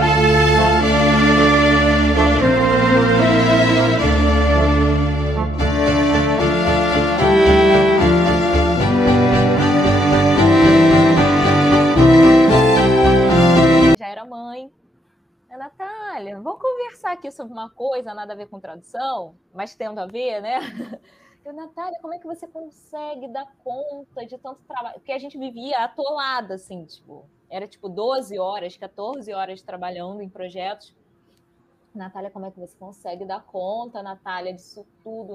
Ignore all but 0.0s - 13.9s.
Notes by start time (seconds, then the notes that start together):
Already playing: D2 A4 F5
0.02 F4 A4 A5
0.56 F3 A3
0.82 A3 D4 D5
1.35 F3 A3
2.15 F3 A3 A#3 D4 D5
2.41 A#1 F3 C4 A#4 C5 F5
2.95 F3 A#3
3.20 C4 E4 E5
3.75 F3 A#3
4.00 D2 A3 D4 A4 D5
4.55 F3 A3
5.35 F3 A3
5.59 D2 D3 F3 A3 D4 A4 D5 F5
5.86 D2 D4 A4 D5 F5
6.14 D2 D4 A4 D5 F5
6.39 D2 F3 D4 F4 A4 D5 F5
6.66 D2 D4 A4 D5 F5
6.92 D2 D4 A4 D5 F5
7.18 D2 G3 D4 E4 G4 A4 D5 F5 G5
7.45 D2 D4 A4 D5 F5
7.73 D2 D4 A4 D5 F5
7.98 D2 F3 D4 F4 A4 D5 F5
8.26 D2 D4 A4 D5 F5
8.53 D2 D4 A4 D5 F5
8.78 G1 B2 G3 B3 D4 G4 B4 D5 G5
9.05 G1 D4 G4 D5 G5
9.32 G1 D4 G4 D5 G5
9.57 G1 D3 B3 D4 G4 D5 G5
9.84 G1 D4 G4 D5 G5
10.11 G1 D4 G4 D5 G5
10.37 G1 E3 C4 D4 E4 G4 D5 E5 G5
10.64 G1 D4 G4 D5 G5
10.91 G1 D4 G4 D5 G5
11.16 G1 D3 B3 D4 G4 D5 G5
11.44 G1 D4 G4 D5 G5
11.71 G1 D4 G4 D5 G5
11.96 C2 E3 G3 C4 E4 G4 E5 G5
12.23 C2 C4 G4 E5 G5
12.50 C2 A3 C4 F4 G4 A4 E5 G5 A5
12.76 C2 G3 C4 E4 G4 E5 G5
13.03 C2 C4 G4 E5 G5
13.29 C2 F3 C4 D4 F4 G4 E5 F5 G5
13.55 C2 E3 C4 E4 G4 E5 G5
13.81 C2 C4 G4 E5 G5